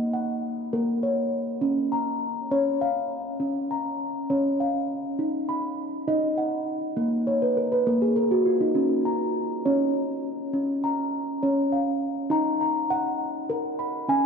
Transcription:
0.00 0.43 A#3 medium
0.00 0.12 F#5 medium
0.13 1.03 F#5 medium
0.73 1.33 A#3 medium
0.73 1.62 A#4 medium
1.03 1.92 C#5 medium
1.61 2.50 C#4 medium
1.92 2.81 A#5 medium
2.51 3.11 C#4 medium
2.51 3.41 C#5 medium
2.81 3.71 F5 medium
3.40 4.29 C#4 medium
3.71 4.60 A#5 medium
4.30 4.90 C#4 medium
4.30 5.19 C#5 medium
4.60 5.49 F5 medium
5.19 6.06 D#4 medium
5.49 6.38 B5 medium
6.08 6.67 D#4 medium
6.08 6.97 D#5 medium
6.38 7.27 F#5 medium
6.97 7.85 A#3 medium
7.27 7.55 C#5 medium
7.42 7.70 B4 medium
7.57 7.84 A#4 medium
7.72 7.99 B4 medium
7.87 8.46 A#3 medium
7.87 8.14 A#4 medium
8.02 8.29 G#4 medium
8.16 8.44 A#4 medium
8.31 8.59 F#4 medium
8.46 8.73 F4 medium
8.61 8.88 D#4 medium
8.75 9.64 C#4 medium
9.05 9.94 A#5 medium
9.65 10.24 C#4 medium
9.65 10.54 C#5 medium
10.53 11.42 C#4 medium
10.84 11.72 A#5 medium
11.43 12.02 C#4 medium
11.43 12.31 C#5 medium
11.72 12.61 F5 medium
12.30 14.05 D#4 medium
12.30 12.60 A#5 medium
12.61 13.50 A#5 medium
12.90 13.50 F#5 medium
13.50 14.09 A#4 medium
13.79 14.26 B5 medium
14.08 14.26 C#4 medium
14.08 14.26 G#5 medium

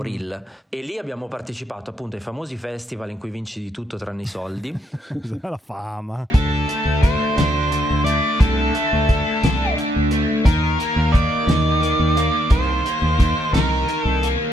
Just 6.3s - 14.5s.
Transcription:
6.30 7.01 D3 medium
6.30 7.36 D4 medium
6.34 6.64 D2 medium
6.34 7.02 A4 medium
6.34 kick medium
6.34 closed hi-hat medium
6.68 8.04 A3 medium
6.68 closed hi-hat medium
6.85 7.15 D2 medium
7.03 7.70 D3 medium
7.03 8.02 C5 medium
7.03 kick medium
7.03 closed hi-hat medium
7.36 7.82 D2 medium
7.36 9.08 D4 medium
7.36 snare medium
7.36 closed hi-hat medium
7.71 8.39 D3 medium
7.71 closed hi-hat medium
7.90 8.19 D2 medium
8.04 8.74 A3 medium
8.04 8.40 D5 medium
8.04 closed hi-hat medium
8.40 8.70 C2 medium
8.40 9.09 D3 medium
8.40 9.73 A4 medium
8.40 kick medium
8.40 closed hi-hat medium
8.75 10.11 A3 medium
8.75 closed hi-hat soft
8.93 9.22 D2 medium
9.09 9.76 D3 medium
9.09 kick medium
9.09 closed hi-hat medium
9.43 9.73 C2 medium
9.43 10.46 D4 medium
9.43 snare medium
9.43 closed hi-hat medium
9.78 10.45 D3 medium
9.78 closed hi-hat soft
9.96 10.25 D2 medium
10.11 10.46 A3 medium
10.11 closed hi-hat medium
10.45 10.76 D#2 medium
10.45 11.12 D#3 medium
10.45 11.16 A#4 medium
10.45 kick medium
10.45 closed hi-hat medium
10.79 12.16 A#3 medium
10.79 closed hi-hat soft
10.96 11.26 D#2 medium
11.12 11.81 D#3 medium
11.12 12.54 D5 medium
11.12 kick medium
11.12 closed hi-hat soft
11.47 11.92 D#2 medium
11.47 13.19 D#4 medium
11.47 snare medium
11.47 closed hi-hat medium
11.82 12.49 D#3 medium
11.82 closed hi-hat soft
11.99 12.29 D#2 medium
12.17 12.85 A#3 medium
12.17 closed hi-hat medium
12.50 12.80 C2 medium
12.50 13.18 D#3 medium
12.50 13.53 C5 medium
12.50 kick loud
12.50 closed hi-hat medium
12.86 14.22 A#3 medium
12.86 closed hi-hat medium
13.02 13.32 D#2 medium
13.19 13.88 D#3 medium
13.19 kick medium
13.19 closed hi-hat medium
13.53 13.83 C2 medium
13.53 14.52 D#4 medium
13.53 14.04 A#4 medium
13.53 snare medium
13.53 closed hi-hat medium
13.89 14.52 D#3 medium
13.89 closed hi-hat soft
14.04 14.35 C2 medium
14.04 14.27 A4 medium
14.23 14.52 A#3 medium
14.23 closed hi-hat medium

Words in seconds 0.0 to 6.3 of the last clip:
reel e lì abbiamo partecipato appunto ai famosi festival in cui vinci di tutto tranne i soldi. la fama.